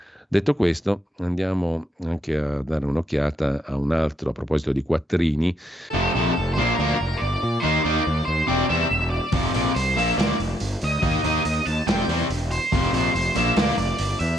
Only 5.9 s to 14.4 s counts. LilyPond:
<<
  \new Staff \with { instrumentName = "Lead electric guitar" } { \time 4/4 \key bes \lydian \tempo 4 = 142 a'8 a'8 a'8 c''8 bes'8 bes'8 d''4 | c''8 d''4 c''8 d''8 e''4 d''8~ | d''8 d''8 c''8 e''8 d''8 r4 ees''8~ | ees''8 ees''8 ees''8 a''8 g''8 r4 c''8~ |
c''8 c''8 c''8 e''8 d''8 d''4 e''8 | }
  \new Staff \with { instrumentName = "Distorted electric guitar" } { \clef bass \time 4/4 \key bes \lydian <f, c f>8 <f, c f>8 r8 <bes, f bes>8 <bes, f bes>8 r4. | <ees bes ees'>8 <ees bes ees'>8 r4 <c g c'>8 <c g c'>8 r4 | <f, c f>8 <f, c f>8 r8 <bes, f bes>8 <bes, f bes>8 r4. | <ees bes ees'>8 <ees bes ees'>8 r4 <c g c'>8 <c g c'>8 r4 |
<f, c f>8 <f, c f>8 r8 <bes, f bes>8 <bes, f bes>8 r4. | }
  \new Staff \with { instrumentName = "Distorted electric guitar" } { \clef bass \time 4/4 \key bes \lydian <f, c f>8 <f, c f>8 r8 <bes, f bes>8 <bes, f bes>8 r4. | <ees bes ees'>8 <ees bes ees'>8 r4 <c g c'>8 <c g c'>8 r4 | <f, c f>8 <f, c f>8 r8 <bes, f bes>8 <bes, f bes>8 r4. | <ees bes ees'>8 <ees bes ees'>8 r4 <c g c'>8 <c g c'>8 r4 |
<f, c f>8 <f, c f>8 r8 <bes, f bes>8 <bes, f bes>8 r4. | }
  \new Staff \with { instrumentName = "Picked electric bass" } { \clef bass \time 4/4 \key bes \lydian f,,8 bes,,8 f,,8 bes,,8 d,8 f,,8 g,,8 bes,8 | ees,8 ees,8 ees,8 ees,8 e,,8 e,8 e,,4 | f,,8 bes,,8 c,8 bes,,8 d,8 f,,8 g,,8 d,8 | ees,8 ees,8 ees,8 ees,8 e,,8 e,8 e,,4 |
f,,8 bes,,8 f,,8 bes,,8 d,8 f,,8 g,,8 e,8 | }
  \new DrumStaff \with { instrumentName = "Drums" } \drummode { \time 4/4 r4 r4 r4 r4 | r4 r4 r4 r4 | <hho bd>8 hho8 hho8 hho8 <hho sn>8 hho8 hho8 hho8 | <hho bd>8 hho8 hho8 hho8 <hho sn>8 hho8 hho8 hho8 |
<hho bd>8 hho8 hho8 hho8 <hho sn>8 hho8 hho8 hho8 | }
>>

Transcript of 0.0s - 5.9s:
Detto questo, andiamo anche a dare un'occhiata a un altro, a proposito di quattrini,